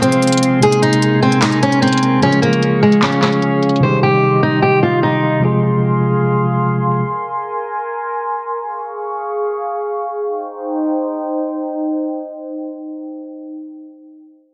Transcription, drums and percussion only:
0.03 closed hi-hat medium
0.12 closed hi-hat medium
0.22 closed hi-hat soft
0.27 closed hi-hat medium
0.32 closed hi-hat medium
0.38 closed hi-hat medium
0.43 closed hi-hat medium
0.63 closed hi-hat medium
0.72 closed hi-hat medium
0.83 closed hi-hat medium
0.93 closed hi-hat medium
1.02 closed hi-hat medium
1.32 closed hi-hat soft
1.42 snare loud
1.42 clap loud
1.42 closed hi-hat medium
1.52 closed hi-hat medium
1.63 closed hi-hat medium
1.72 closed hi-hat medium
1.83 closed hi-hat soft
1.88 closed hi-hat medium
1.93 closed hi-hat medium
1.98 closed hi-hat medium
2.03 closed hi-hat medium
2.23 closed hi-hat medium
2.33 closed hi-hat medium
2.43 closed hi-hat medium
2.53 closed hi-hat medium
2.63 closed hi-hat medium
2.92 closed hi-hat medium
3.02 snare loud
3.02 clap medium
3.02 closed hi-hat medium
3.12 closed hi-hat medium
3.22 snare medium
3.22 clap medium
3.22 closed hi-hat medium
3.32 closed hi-hat soft
3.42 closed hi-hat medium
3.63 closed hi-hat medium
3.69 closed hi-hat medium
3.76 closed hi-hat soft

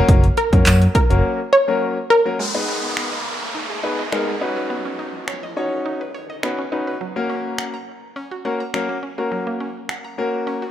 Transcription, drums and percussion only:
0.08 kick loud
0.08 closed hi-hat medium
0.24 closed hi-hat soft
0.37 closed hi-hat medium
0.53 kick loud
0.53 closed hi-hat medium
0.66 clap loud
0.66 closed hi-hat loud
0.66 tambourine medium
0.82 closed hi-hat medium
0.95 kick loud
0.95 closed hi-hat medium
1.11 closed hi-hat medium
2.97 finger snap loud
4.12 finger snap loud
5.28 finger snap loud
6.43 finger snap loud
7.58 finger snap loud
8.74 finger snap loud
9.89 finger snap loud

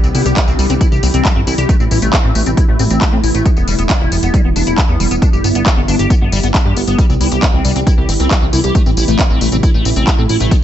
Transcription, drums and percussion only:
0.04 tambourine soft
0.15 open hi-hat loud
0.15 tambourine medium
0.26 closed hi-hat medium
0.26 tambourine soft
0.37 kick loud
0.37 clap loud
0.37 closed hi-hat medium
0.37 tambourine soft
0.48 tambourine soft
0.59 open hi-hat medium
0.59 tambourine medium
0.70 closed hi-hat medium
0.70 tambourine soft
0.81 kick loud
0.81 closed hi-hat medium
0.81 tambourine soft
0.92 tambourine soft
1.03 open hi-hat loud
1.03 tambourine medium
1.14 closed hi-hat medium
1.14 tambourine soft
1.25 kick loud
1.25 clap loud
1.25 closed hi-hat medium
1.25 tambourine soft
1.47 open hi-hat medium
1.47 tambourine medium
1.58 closed hi-hat medium
1.58 tambourine soft
1.69 kick loud
1.69 closed hi-hat medium
1.69 tambourine soft
1.80 tambourine soft
1.91 open hi-hat loud
1.91 tambourine medium
2.02 closed hi-hat medium
2.02 tambourine soft
2.13 kick loud
2.13 clap loud
2.13 closed hi-hat medium
2.13 tambourine soft
2.35 open hi-hat medium
2.35 tambourine medium
2.46 closed hi-hat medium
2.46 tambourine soft
2.57 kick loud
2.57 closed hi-hat medium
2.57 tambourine soft
2.79 open hi-hat loud
2.79 tambourine medium
2.90 closed hi-hat medium
2.90 tambourine soft
3.01 kick loud
3.01 clap loud
3.01 closed hi-hat medium
3.01 tambourine soft
3.24 open hi-hat medium
3.24 tambourine medium
3.35 closed hi-hat medium
3.35 tambourine soft
3.46 kick loud
3.46 closed hi-hat medium
3.46 tambourine soft
3.57 tambourine soft
3.68 open hi-hat loud
3.68 tambourine medium
3.79 closed hi-hat medium
3.79 tambourine soft
3.90 kick loud
3.90 clap loud
3.90 closed hi-hat medium
3.90 tambourine soft
4.12 open hi-hat medium
4.12 tambourine medium
4.23 closed hi-hat medium
4.23 tambourine soft
4.34 kick loud
4.34 closed hi-hat medium
4.34 tambourine soft
4.56 open hi-hat loud
4.56 tambourine medium
4.67 closed hi-hat medium
4.67 tambourine soft
4.78 kick loud
4.78 clap loud
4.78 closed hi-hat medium
4.78 tambourine soft
5.00 open hi-hat medium
5.00 tambourine medium
5.11 closed hi-hat medium
5.11 tambourine soft
5.22 kick loud
5.22 closed hi-hat medium
5.22 tambourine soft
5.33 tambourine soft
5.44 open hi-hat loud
5.44 tambourine medium
5.55 closed hi-hat medium
5.55 tambourine soft
5.66 kick loud
5.66 clap loud
5.66 closed hi-hat medium
5.66 tambourine soft
5.88 open hi-hat loud
5.88 tambourine medium
5.99 closed hi-hat medium
5.99 tambourine soft
6.10 kick loud
6.10 closed hi-hat medium
6.10 tambourine soft
6.32 open hi-hat loud
6.32 tambourine medium
6.43 closed hi-hat medium
6.43 tambourine soft
6.54 kick loud
6.54 clap loud
6.54 closed hi-hat medium
6.54 tambourine soft
6.77 open hi-hat loud
6.77 tambourine medium
6.88 closed hi-hat medium
6.88 tambourine soft
6.98 kick loud
6.98 closed hi-hat medium
6.98 tambourine soft
7.10 tambourine soft
7.21 open hi-hat loud
7.21 tambourine medium
7.32 closed hi-hat medium
7.32 tambourine soft
7.43 kick loud
7.43 clap loud
7.43 closed hi-hat medium
7.43 tambourine soft
7.65 open hi-hat loud
7.65 tambourine medium
7.76 closed hi-hat medium
7.76 tambourine soft
7.87 kick loud
7.87 closed hi-hat medium
7.87 tambourine soft
8.09 open hi-hat loud
8.09 tambourine medium
8.20 closed hi-hat medium
8.20 tambourine soft
8.31 kick loud
8.31 clap loud
8.31 closed hi-hat medium
8.31 tambourine soft
8.53 open hi-hat medium
8.53 tambourine medium
8.64 closed hi-hat medium
8.64 tambourine soft
8.75 kick loud
8.75 closed hi-hat medium
8.75 tambourine soft
8.86 tambourine soft
8.97 open hi-hat loud
8.97 tambourine medium
9.08 closed hi-hat medium
9.08 tambourine soft
9.19 kick loud
9.19 clap loud
9.19 closed hi-hat medium
9.19 tambourine soft
9.41 open hi-hat medium
9.41 tambourine medium
9.52 closed hi-hat medium
9.52 tambourine soft
9.63 kick loud
9.63 closed hi-hat medium
9.63 tambourine soft
9.85 open hi-hat loud
9.85 tambourine medium
9.96 closed hi-hat medium
9.96 tambourine soft
10.07 kick loud
10.07 clap loud
10.07 closed hi-hat medium
10.07 tambourine soft
10.29 open hi-hat loud
10.29 tambourine medium
10.40 closed hi-hat medium
10.40 tambourine soft
10.51 kick loud
10.51 closed hi-hat medium
10.51 tambourine soft

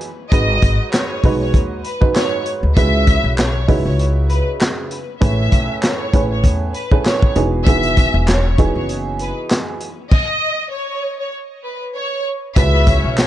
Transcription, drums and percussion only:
0.01 closed hi-hat medium
0.32 kick loud
0.32 closed hi-hat medium
0.62 kick medium
0.62 closed hi-hat medium
0.93 snare loud
0.93 clap loud
0.93 closed hi-hat medium
1.24 kick medium
1.24 open hi-hat soft
1.54 kick medium
1.54 closed hi-hat medium
1.85 closed hi-hat medium
2.02 kick medium
2.16 snare loud
2.16 clap medium
2.16 closed hi-hat medium
2.46 closed hi-hat medium
2.77 kick loud
2.77 closed hi-hat medium
3.07 kick medium
3.07 closed hi-hat medium
3.38 snare loud
3.38 clap loud
3.38 closed hi-hat medium
3.69 kick medium
3.69 open hi-hat soft
3.99 closed hi-hat medium
4.30 closed hi-hat medium
4.61 snare loud
4.61 clap medium
4.61 closed hi-hat medium
4.91 closed hi-hat medium
5.22 kick loud
5.22 closed hi-hat medium
5.52 kick medium
5.52 closed hi-hat medium
5.83 snare loud
5.83 clap loud
5.83 closed hi-hat medium
6.13 kick medium
6.13 closed hi-hat medium
6.44 kick medium
6.44 closed hi-hat medium
6.74 closed hi-hat medium
6.91 kick medium
7.06 snare loud
7.06 clap medium
7.06 closed hi-hat medium
7.22 kick medium
7.36 closed hi-hat medium
7.66 kick loud
7.66 closed hi-hat medium
7.83 closed hi-hat medium
7.97 kick medium
7.97 closed hi-hat medium
8.28 snare loud
8.28 clap loud
8.28 closed hi-hat medium
8.58 kick medium
8.58 closed hi-hat medium
8.89 closed hi-hat medium
9.19 closed hi-hat medium
9.51 snare loud
9.51 clap medium
9.51 closed hi-hat medium
9.81 closed hi-hat medium
10.12 kick loud
10.12 crash medium
12.56 kick loud
12.56 closed hi-hat loud
12.87 kick loud
12.87 closed hi-hat medium
13.18 snare loud
13.18 clap loud
13.18 closed hi-hat medium

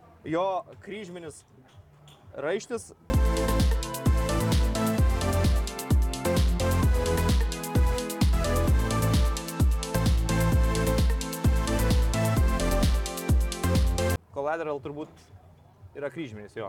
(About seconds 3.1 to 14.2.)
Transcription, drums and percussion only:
3.14 kick loud
3.14 closed hi-hat medium
3.14 shaker medium
3.25 closed hi-hat soft
3.25 shaker soft
3.37 open hi-hat loud
3.48 cross-stick medium
3.48 snare soft
3.48 closed hi-hat medium
3.48 shaker medium
3.60 kick loud
3.60 snare loud
3.60 closed hi-hat medium
3.60 shaker medium
3.71 cross-stick medium
3.71 closed hi-hat soft
3.71 shaker soft
3.83 open hi-hat loud
3.94 closed hi-hat medium
3.94 shaker medium
4.06 kick loud
4.06 closed hi-hat medium
4.06 shaker medium
4.17 closed hi-hat soft
4.17 shaker soft
4.29 open hi-hat loud
4.40 closed hi-hat medium
4.40 shaker medium
4.52 kick loud
4.52 snare loud
4.52 closed hi-hat medium
4.52 shaker medium
4.64 closed hi-hat soft
4.64 shaker soft
4.75 open hi-hat loud
4.87 closed hi-hat medium
4.87 shaker medium
4.98 kick loud
4.98 closed hi-hat medium
4.98 shaker medium
5.10 closed hi-hat soft
5.10 shaker soft
5.21 open hi-hat loud
5.33 closed hi-hat medium
5.33 shaker medium
5.44 kick loud
5.44 snare loud
5.44 closed hi-hat soft
5.44 shaker medium
5.56 closed hi-hat soft
5.56 shaker soft
5.67 open hi-hat loud
5.79 closed hi-hat medium
5.79 shaker medium
5.90 kick loud
5.90 closed hi-hat medium
5.90 shaker medium
6.02 closed hi-hat soft
6.02 shaker soft
6.13 open hi-hat loud
6.25 closed hi-hat medium
6.25 shaker medium
6.36 kick loud
6.36 snare loud
6.36 closed hi-hat soft
6.36 shaker medium
6.48 closed hi-hat soft
6.48 shaker soft
6.60 open hi-hat loud
6.71 closed hi-hat medium
6.71 shaker medium
6.83 kick loud
6.83 closed hi-hat medium
6.83 shaker medium
6.94 closed hi-hat soft
6.94 shaker soft
7.06 open hi-hat loud
7.17 cross-stick medium
7.17 snare soft
7.17 closed hi-hat medium
7.17 shaker medium
7.29 kick loud
7.29 snare loud
7.29 closed hi-hat soft
7.29 shaker medium
7.41 cross-stick medium
7.41 closed hi-hat soft
7.41 shaker soft
7.52 open hi-hat loud
7.64 closed hi-hat medium
7.64 shaker medium
7.75 kick loud
7.75 closed hi-hat medium
7.75 shaker medium
7.87 closed hi-hat soft
7.87 shaker soft
7.98 open hi-hat loud
8.10 closed hi-hat medium
8.10 shaker medium
8.21 kick loud
8.21 snare loud
8.21 closed hi-hat soft
8.21 shaker medium
8.33 closed hi-hat soft
8.33 shaker soft
8.44 open hi-hat loud
8.56 closed hi-hat soft
8.56 shaker medium
8.67 kick loud
8.67 closed hi-hat medium
8.67 shaker medium
8.79 closed hi-hat soft
8.79 shaker soft
8.91 open hi-hat loud
8.91 ride medium
9.02 closed hi-hat medium
9.02 shaker medium
9.14 kick loud
9.14 snare loud
9.14 closed hi-hat soft
9.14 shaker medium
9.25 closed hi-hat soft
9.25 shaker soft
9.37 open hi-hat loud
9.37 ride medium
9.48 closed hi-hat medium
9.48 shaker medium
9.60 kick loud
9.60 closed hi-hat medium
9.60 shaker medium
9.71 closed hi-hat soft
9.71 shaker soft
9.83 open hi-hat loud
9.83 ride medium
9.94 closed hi-hat soft
9.94 shaker medium
10.06 kick loud
10.06 snare loud
10.06 closed hi-hat soft
10.06 shaker medium
10.17 closed hi-hat soft
10.17 shaker soft
10.29 open hi-hat loud
10.29 ride medium
10.40 closed hi-hat medium
10.40 shaker medium
10.52 kick loud
10.52 closed hi-hat medium
10.52 shaker medium
10.64 closed hi-hat soft
10.64 shaker soft
10.75 open hi-hat loud
10.75 ride medium
10.87 cross-stick medium
10.87 snare soft
10.87 closed hi-hat medium
10.87 shaker medium
10.98 kick loud
10.98 snare loud
10.98 closed hi-hat medium
10.98 shaker medium
11.10 cross-stick medium
11.10 closed hi-hat soft
11.10 shaker soft
11.21 open hi-hat loud
11.21 ride medium
11.33 closed hi-hat medium
11.33 shaker medium
11.44 kick loud
11.44 closed hi-hat medium
11.44 shaker medium
11.56 closed hi-hat soft
11.56 shaker soft
11.67 open hi-hat loud
11.67 ride medium
11.79 closed hi-hat medium
11.79 shaker medium
11.90 kick loud
11.90 snare loud
11.90 closed hi-hat medium
11.90 shaker medium
12.02 closed hi-hat soft
12.02 shaker soft
12.14 open hi-hat loud
12.14 ride medium
12.25 closed hi-hat medium
12.25 shaker medium
12.37 kick loud
12.37 closed hi-hat medium
12.37 shaker medium
12.48 closed hi-hat soft
12.48 shaker soft
12.60 open hi-hat loud
12.60 ride medium
12.71 closed hi-hat medium
12.71 shaker medium
12.83 kick loud
12.83 snare loud
12.83 closed hi-hat medium
12.83 shaker medium
12.94 closed hi-hat soft
12.94 shaker soft
13.06 open hi-hat loud
13.06 ride medium
13.17 closed hi-hat medium
13.17 shaker medium
13.29 kick loud
13.29 closed hi-hat medium
13.29 shaker medium
13.41 closed hi-hat soft
13.41 shaker soft
13.52 open hi-hat loud
13.52 ride medium
13.64 closed hi-hat medium
13.64 shaker medium
13.75 kick loud
13.75 snare loud
13.75 closed hi-hat medium
13.75 shaker medium
13.87 closed hi-hat soft
13.87 shaker soft
13.98 open hi-hat loud
13.98 ride medium
14.10 closed hi-hat medium
14.10 shaker medium

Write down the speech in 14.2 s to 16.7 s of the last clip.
collateral turbūt yra kryžminis jo.